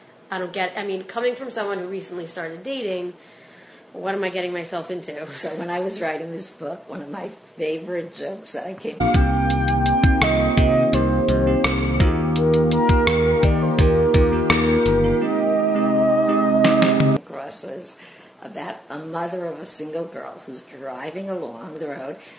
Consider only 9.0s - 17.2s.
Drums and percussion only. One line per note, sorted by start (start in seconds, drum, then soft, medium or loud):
9.14 kick loud
9.14 closed hi-hat medium
9.50 closed hi-hat medium
9.68 closed hi-hat soft
9.86 closed hi-hat medium
10.04 kick medium
10.04 closed hi-hat soft
10.22 cross-stick loud
10.22 closed hi-hat medium
10.57 kick medium
10.57 closed hi-hat medium
10.93 closed hi-hat medium
11.29 closed hi-hat medium
11.64 cross-stick medium
11.64 closed hi-hat medium
12.00 kick loud
12.00 closed hi-hat medium
12.36 closed hi-hat medium
12.54 closed hi-hat soft
12.71 closed hi-hat medium
12.89 kick medium
12.89 closed hi-hat medium
13.07 cross-stick loud
13.07 closed hi-hat loud
13.43 kick medium
13.43 closed hi-hat medium
13.79 kick medium
13.79 closed hi-hat medium
14.14 kick medium
14.14 closed hi-hat medium
14.50 cross-stick medium
14.50 closed hi-hat medium
14.86 closed hi-hat medium
16.64 snare medium
16.82 snare soft
17.00 high tom medium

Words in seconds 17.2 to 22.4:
across was about a mother of a single girl who's driving along the road